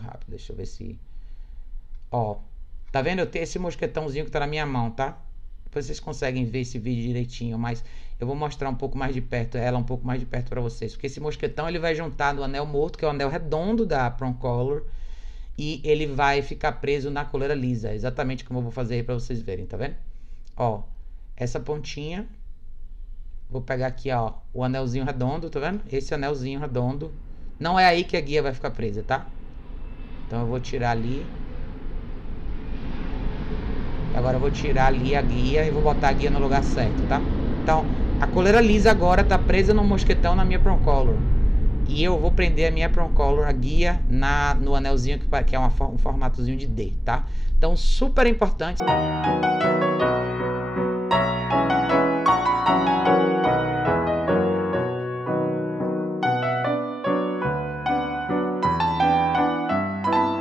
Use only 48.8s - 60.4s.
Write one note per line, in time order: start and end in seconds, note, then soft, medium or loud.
48.87 49.25 D#2 medium
48.87 49.24 D#5 medium
48.87 49.23 F#5 medium
48.87 49.26 A#5 medium
49.24 49.60 D#3 soft
49.24 49.61 F#3 soft
49.24 49.61 B3 soft
49.24 49.44 G#5 medium
49.43 49.63 F#5 medium
49.61 49.97 D#3 medium
49.61 49.97 F#3 medium
49.61 49.97 B3 medium
49.61 49.81 E5 loud
49.81 50.00 C#5 medium
49.99 50.38 B1 medium
49.99 50.91 F#4 medium
49.99 50.91 B4 medium
49.99 50.94 D#5 medium
50.40 50.74 F#3 soft
50.40 50.74 B3 medium
50.76 51.09 F#3 medium
50.76 51.10 B3 medium
51.11 51.51 B1 medium
51.11 51.49 C#5 medium
51.11 51.49 E5 medium
51.11 51.51 A#5 loud
51.50 51.88 E3 soft
51.50 51.88 G#3 soft
51.50 51.88 C#4 medium
51.50 51.71 C#5 medium
51.50 51.70 E5 medium
51.50 51.71 G#5 medium
51.70 51.90 F#5 medium
51.89 52.25 E3 medium
51.89 52.25 G#3 medium
51.89 52.25 C#4 medium
51.89 52.25 B4 medium
51.89 52.26 C#5 medium
51.89 52.28 E5 medium
52.26 52.66 A#1 medium
52.26 52.46 F#5 medium
52.26 52.45 A#5 medium
52.26 52.46 C#6 loud
52.46 52.66 B5 medium
52.66 53.03 E3 soft
52.66 53.03 F#3 soft
52.66 53.04 C#4 soft
52.66 52.86 E5 medium
52.66 52.86 F#5 medium
52.66 52.87 A#5 medium
52.87 53.06 G#5 medium
53.05 53.42 E3 medium
53.05 53.42 F#3 medium
53.05 53.43 C#4 medium
53.05 53.43 A#4 medium
53.05 53.43 C#5 medium
53.05 53.42 F#5 medium
53.44 53.85 B1 medium
53.44 53.83 D#3 soft
53.44 53.83 F#3 soft
53.44 53.83 B3 soft
53.44 53.83 B4 medium
53.44 53.83 D#5 medium
53.44 53.85 F#5 medium
53.85 54.30 E2 medium
53.85 54.26 E3 soft
53.85 54.27 G#3 soft
53.85 54.27 B3 soft
53.85 54.07 G#4 medium
53.85 54.07 B4 medium
53.85 54.08 E5 medium
54.07 54.29 D#5 medium
54.28 54.75 F#2 soft
54.28 54.72 E3 soft
54.28 54.73 F#3 soft
54.28 54.73 A#3 soft
54.28 54.72 F#4 medium
54.28 54.73 A#4 medium
54.28 54.71 C#5 medium
54.73 55.26 B2 soft
54.73 55.24 F#4 soft
54.73 55.27 C#5 medium
55.26 55.75 D#3 soft
55.26 55.76 F#3 soft
55.26 55.76 B3 soft
55.26 55.99 D#4 soft
55.26 55.99 F#4 soft
55.26 56.02 B4 soft
55.80 56.21 D#3 soft
55.80 56.21 F#3 soft
55.80 56.21 B3 soft
56.23 56.63 B2 medium
56.23 56.43 F#5 medium
56.42 56.64 E5 medium
56.64 57.01 B3 soft
56.64 57.02 D4 soft
56.64 57.04 D5 medium
57.04 57.40 F#3 soft
57.04 57.40 B3 soft
57.04 57.40 D4 medium
57.04 57.42 C#5 medium
57.42 57.87 D2 medium
57.42 57.87 B4 medium
57.86 58.24 B3 soft
57.86 58.24 D4 soft
57.86 58.45 F#5 medium
58.29 58.61 F#3 soft
58.29 58.61 B3 medium
58.29 58.61 D4 medium
58.63 59.00 E2 medium
58.63 58.81 B5 medium
58.80 59.00 A5 medium
59.00 59.34 B3 soft
59.00 59.34 D4 soft
59.00 59.37 G5 medium
59.35 59.68 E3 medium
59.35 59.68 B3 medium
59.35 59.68 D4 medium
59.35 59.70 F#5 medium
59.69 60.05 G2 medium
59.69 60.05 E5 medium
60.04 60.38 B3 soft
60.04 60.38 E4 medium
60.04 60.11 B5 medium
60.13 60.19 A5 medium
60.13 60.40 B5 medium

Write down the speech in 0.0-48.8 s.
rápido, deixa eu ver se. Ó, Tá vendo? Eu tenho esse mosquetãozinho que tá na minha mão, tá? Vocês conseguem ver esse vídeo direitinho, mas eu vou mostrar um pouco mais de perto, ela um pouco mais de perto para vocês. Porque esse mosquetão ele vai juntar no anel morto, que é o anel redondo da Color, e ele vai ficar preso na coleira lisa, exatamente como eu vou fazer aí para vocês verem, tá vendo? Ó, essa pontinha, vou pegar aqui, ó, o anelzinho redondo, tá vendo? Esse anelzinho redondo, não é aí que a guia vai ficar presa, tá? Então eu vou tirar ali. Agora eu vou tirar ali a guia e vou botar a guia no lugar certo, tá? Então, a coleira lisa agora tá presa no mosquetão na minha Color E eu vou prender a minha Color a guia, na, no anelzinho que, que é uma, um formatozinho de D, tá? Então, super importante